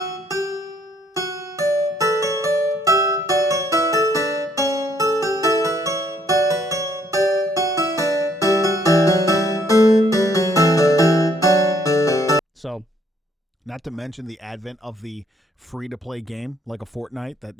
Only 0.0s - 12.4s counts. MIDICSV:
0, 0, Header, 1, 2, 480
1, 0, Start_track
1, 0, Tempo, 857143
1, 651, Time_signature, 4, 2, 24, 8
1, 6940, End_track
2, 0, Start_track
2, 0, Title_t, "Harpsichord"
2, 0, Program_c, 0, 6
2, 0, Note_on_c, 0, 66, 72
2, 80, Note_off_c, 0, 66, 0
2, 172, Note_on_c, 0, 67, 71
2, 638, Note_off_c, 0, 67, 0
2, 652, Note_on_c, 0, 66, 62
2, 889, Note_on_c, 0, 74, 72
2, 1037, Note_off_c, 0, 74, 0
2, 1115, Note_off_c, 0, 66, 0
2, 1124, Note_on_c, 0, 69, 64
2, 1127, Note_on_c, 0, 71, 75
2, 1244, Note_off_c, 0, 71, 0
2, 1246, Note_on_c, 0, 73, 66
2, 1363, Note_off_c, 0, 73, 0
2, 1367, Note_on_c, 0, 74, 66
2, 1516, Note_off_c, 0, 74, 0
2, 1591, Note_off_c, 0, 69, 0
2, 1607, Note_on_c, 0, 76, 73
2, 1608, Note_on_c, 0, 67, 64
2, 1756, Note_off_c, 0, 67, 0
2, 1756, Note_off_c, 0, 76, 0
2, 1843, Note_on_c, 0, 74, 71
2, 1844, Note_on_c, 0, 66, 63
2, 1961, Note_off_c, 0, 74, 0
2, 1964, Note_on_c, 0, 73, 77
2, 1994, Note_off_c, 0, 66, 0
2, 2081, Note_off_c, 0, 73, 0
2, 2084, Note_on_c, 0, 64, 62
2, 2086, Note_on_c, 0, 71, 76
2, 2201, Note_on_c, 0, 69, 73
2, 2203, Note_off_c, 0, 71, 0
2, 2234, Note_off_c, 0, 64, 0
2, 2320, Note_off_c, 0, 69, 0
2, 2323, Note_on_c, 0, 62, 64
2, 2327, Note_on_c, 0, 71, 72
2, 2473, Note_off_c, 0, 62, 0
2, 2476, Note_off_c, 0, 71, 0
2, 2563, Note_on_c, 0, 73, 77
2, 2564, Note_on_c, 0, 61, 62
2, 2712, Note_off_c, 0, 73, 0
2, 2799, Note_on_c, 0, 69, 73
2, 2918, Note_off_c, 0, 69, 0
2, 2926, Note_on_c, 0, 67, 65
2, 3029, Note_off_c, 0, 61, 0
2, 3042, Note_off_c, 0, 67, 0
2, 3043, Note_on_c, 0, 69, 68
2, 3044, Note_on_c, 0, 64, 63
2, 3160, Note_off_c, 0, 69, 0
2, 3162, Note_on_c, 0, 71, 71
2, 3280, Note_off_c, 0, 71, 0
2, 3282, Note_on_c, 0, 73, 68
2, 3431, Note_off_c, 0, 73, 0
2, 3509, Note_off_c, 0, 64, 0
2, 3523, Note_on_c, 0, 66, 71
2, 3524, Note_on_c, 0, 74, 76
2, 3640, Note_off_c, 0, 74, 0
2, 3643, Note_on_c, 0, 71, 74
2, 3759, Note_off_c, 0, 71, 0
2, 3759, Note_on_c, 0, 73, 77
2, 3908, Note_off_c, 0, 73, 0
2, 3986, Note_off_c, 0, 66, 0
2, 3995, Note_on_c, 0, 74, 80
2, 3996, Note_on_c, 0, 67, 71
2, 4145, Note_off_c, 0, 67, 0
2, 4237, Note_on_c, 0, 66, 69
2, 4354, Note_off_c, 0, 66, 0
2, 4354, Note_on_c, 0, 64, 55
2, 4460, Note_off_c, 0, 74, 0
2, 4468, Note_on_c, 0, 62, 71
2, 4471, Note_on_c, 0, 71, 70
2, 4472, Note_off_c, 0, 64, 0
2, 4619, Note_off_c, 0, 62, 0
2, 4714, Note_on_c, 0, 55, 82
2, 4714, Note_on_c, 0, 64, 65
2, 4832, Note_off_c, 0, 64, 0
2, 4838, Note_on_c, 0, 66, 58
2, 4864, Note_off_c, 0, 55, 0
2, 4939, Note_off_c, 0, 71, 0
2, 4953, Note_off_c, 0, 66, 0
2, 4959, Note_on_c, 0, 74, 65
2, 4960, Note_on_c, 0, 52, 81
2, 4961, Note_on_c, 0, 67, 69
2, 5075, Note_off_c, 0, 52, 0
2, 5080, Note_on_c, 0, 54, 76
2, 5108, Note_off_c, 0, 67, 0
2, 5194, Note_off_c, 0, 54, 0
2, 5195, Note_on_c, 0, 64, 65
2, 5196, Note_on_c, 0, 55, 80
2, 5344, Note_off_c, 0, 55, 0
2, 5422, Note_off_c, 0, 74, 0
2, 5429, Note_on_c, 0, 57, 84
2, 5430, Note_on_c, 0, 72, 71
2, 5581, Note_off_c, 0, 57, 0
2, 5582, Note_off_c, 0, 72, 0
2, 5669, Note_on_c, 0, 71, 67
2, 5670, Note_on_c, 0, 55, 83
2, 5791, Note_off_c, 0, 55, 0
2, 5795, Note_on_c, 0, 54, 86
2, 5822, Note_off_c, 0, 71, 0
2, 5897, Note_off_c, 0, 64, 0
2, 5914, Note_off_c, 0, 54, 0
2, 5914, Note_on_c, 0, 52, 98
2, 5914, Note_on_c, 0, 69, 75
2, 5916, Note_on_c, 0, 60, 74
2, 6034, Note_off_c, 0, 52, 0
2, 6034, Note_on_c, 0, 50, 84
2, 6066, Note_off_c, 0, 69, 0
2, 6152, Note_on_c, 0, 52, 87
2, 6153, Note_on_c, 0, 67, 73
2, 6155, Note_off_c, 0, 50, 0
2, 6305, Note_off_c, 0, 52, 0
2, 6306, Note_off_c, 0, 67, 0
2, 6388, Note_off_c, 0, 60, 0
2, 6397, Note_on_c, 0, 62, 79
2, 6399, Note_on_c, 0, 54, 92
2, 6399, Note_on_c, 0, 66, 70
2, 6551, Note_off_c, 0, 54, 0
2, 6641, Note_on_c, 0, 50, 86
2, 6760, Note_off_c, 0, 50, 0
2, 6761, Note_on_c, 0, 48, 81
2, 6870, Note_off_c, 0, 66, 0
2, 6880, Note_on_c, 0, 50, 83
2, 6881, Note_off_c, 0, 48, 0
2, 6882, Note_on_c, 0, 69, 73
2, 6940, Note_off_c, 0, 50, 0
2, 6940, Note_off_c, 0, 62, 0
2, 6940, Note_off_c, 0, 69, 0
2, 6940, End_track
0, 0, End_of_file